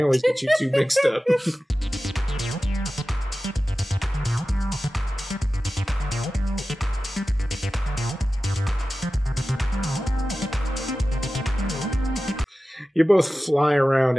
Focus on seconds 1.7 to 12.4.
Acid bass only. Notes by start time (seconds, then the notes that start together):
1.81 G2
1.93 G2
2.05 G2
2.16 G2
2.28 D3
2.39 A#2
2.51 G3
2.63 G3
2.86 G2
2.98 D3
3.09 G2
3.44 G3
3.56 G2
3.68 G2
3.79 G2
3.91 G2
4.02 G2
4.14 D3
4.25 A#2
4.37 G3
4.49 G3
4.72 G2
4.84 D3
4.95 G2
5.30 G3
5.42 G2
5.54 G2
5.65 G2
5.77 G2
5.88 G2
6.00 D3
6.11 A#2
6.23 G3
6.35 G3
6.58 G2
6.70 D3
6.81 G2
7.16 G3
7.28 G2
7.39 G2
7.51 G2
7.63 G2
7.74 G2
7.86 D3
7.97 A#2
8.09 G3
8.21 G3
8.44 G2
8.56 G2
8.67 G3
9.02 F3
9.14 C3
9.26 C3
9.37 C3
9.49 C3
9.60 C3
9.72 G3
9.83 C3
9.95 C4
10.07 C4
10.30 C3
10.42 G3
10.53 C3
10.88 C4
11.00 C3
11.12 C3
11.23 C3
11.35 C3
11.46 C3
11.58 G3
11.69 C3
11.81 C4
11.93 C4
12.16 C3
12.28 G3
12.39 C3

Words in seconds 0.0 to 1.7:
always get you two mixed up.